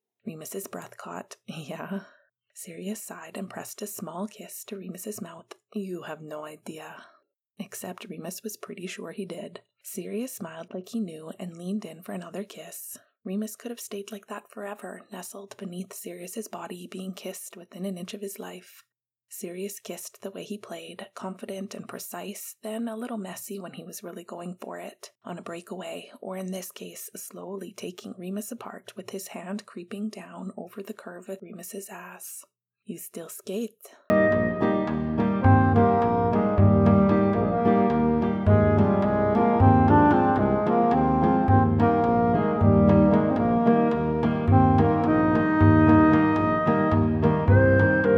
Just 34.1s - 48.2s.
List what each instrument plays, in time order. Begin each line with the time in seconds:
Already playing: nylon-string guitar G3 A#3 D#4 G4, clarinet D#5
34.30 tuba A#1, darbuka tek
34.60 nylon-string guitar G3 A#3 D#4 G4, darbuka tek
34.75 darbuka tek
34.87 tuba D#2, darbuka tek
35.04 darbuka tek
35.18 nylon-string guitar G3 A#3 D#4 G4, darbuka tek
35.32 darbuka tek
35.42 tuba D#2, clarinet C4, accordion C5, darbuka dum
35.75 nylon-string guitar G3 A#3 D#4 G4, clarinet A#3, accordion A#4, darbuka tek
36.01 tuba A#1, darbuka tek
36.32 nylon-string guitar G3 A#3 D#4 G4, clarinet G#3, accordion G#4, darbuka tek
36.57 tuba D#2, clarinet G3, accordion G4, darbuka dum
36.85 nylon-string guitar G3 A#3 D#4 G4, darbuka tek
37.09 nylon-string guitar G3 A#3 D#4 G4, darbuka tek
37.22 darbuka tek
37.33 tuba A#1, clarinet A#3, accordion A#4, darbuka tek
37.40 clarinet G#3, accordion G#4
37.49 clarinet A#3, accordion A#4
37.65 nylon-string guitar G3 A#3 D#4 G4
37.90 tuba D#2, darbuka tek
38.06 darbuka tek
38.21 nylon-string guitar G3 A#3 D#4 G4, darbuka tek
38.46 tuba D#2, clarinet G#3, accordion G#4, darbuka dum
38.77 nylon-string guitar F3 G#3 C4 F4, clarinet G3, accordion G4, darbuka tek
39.02 tuba C2, clarinet G#3, accordion G#4, darbuka tek
39.34 nylon-string guitar F3 G#3 C4 F4, clarinet A#3, accordion A#4, darbuka tek
39.60 tuba D#2, clarinet C4, accordion C5, darbuka dum
39.87 nylon-string guitar F3 G#3 C4 F4, clarinet D4, accordion D5, darbuka tek
40.10 nylon-string guitar F3 G#3 C4 F4, clarinet C4, darbuka tek
40.14 accordion C5
40.24 darbuka tek
40.35 tuba C2, clarinet G#3, accordion G#4, darbuka tek
40.66 nylon-string guitar F3 G#3 C4 F4, clarinet A#3, accordion A#4, darbuka tek
40.91 tuba D#2, clarinet C4, accordion C5, darbuka tek
41.08 darbuka tek
41.22 nylon-string guitar F3 G#3 C4 F4, darbuka tek
41.48 tuba D#2, clarinet C4, accordion C5, darbuka dum
41.78 nylon-string guitar D#3 G3 A#3 D#4, clarinet A#3, accordion A#4, darbuka tek
42.04 tuba A#1, darbuka tek
42.33 nylon-string guitar D#3 G3 A#3 D#4, clarinet G#3, accordion G#4
42.54 clarinet G#3, accordion G#4
42.60 tuba D#2, clarinet G3, accordion G4, darbuka dum
42.87 nylon-string guitar D#3 G3 A#3 D#4, darbuka tek
43.11 nylon-string guitar D#3 G3 A#3 D#4, clarinet G#3, accordion G#4, darbuka tek
43.30 clarinet C4, accordion C5
43.36 tuba A#1, clarinet A#3, accordion A#4, darbuka tek
43.66 nylon-string guitar D#3 G3 A#3 D#4, darbuka tek
43.91 tuba D#2, darbuka tek
44.07 darbuka tek
44.23 nylon-string guitar D#3 G3 A#3 D#4, darbuka tek
44.48 tuba D#2, clarinet C4, darbuka dum
44.52 accordion C5
44.64 darbuka tek
44.78 nylon-string guitar D#3 G3 A#3 D#4, accordion A#4, darbuka tek
44.83 clarinet A#3
44.91 darbuka tek
45.04 tuba A#1, clarinet D#4, darbuka tek
45.08 accordion D#5
45.34 nylon-string guitar D#3 G3 A#3 D#4, darbuka tek
45.60 tuba D#2, darbuka dum
45.86 nylon-string guitar D#3 G3 A#3 D#4, darbuka tek
46.02 darbuka tek
46.11 nylon-string guitar D#3 G3 A#3 D#4, darbuka tek
46.36 tuba A#1, darbuka tek
46.66 nylon-string guitar D#3 G3 A#3 D#4, darbuka tek
46.91 tuba D#2, darbuka tek, darbuka dum
47.22 nylon-string guitar D#3 G3 A#3 D#4, darbuka tek
47.37 darbuka tek
47.47 tuba C2, accordion C4, clarinet C5, darbuka dum
47.64 darbuka tek
47.79 nylon-string guitar D#3 G3 C4 D#4, darbuka tek
47.92 darbuka tek
48.03 tuba G2, accordion A#3, clarinet A#4, darbuka tek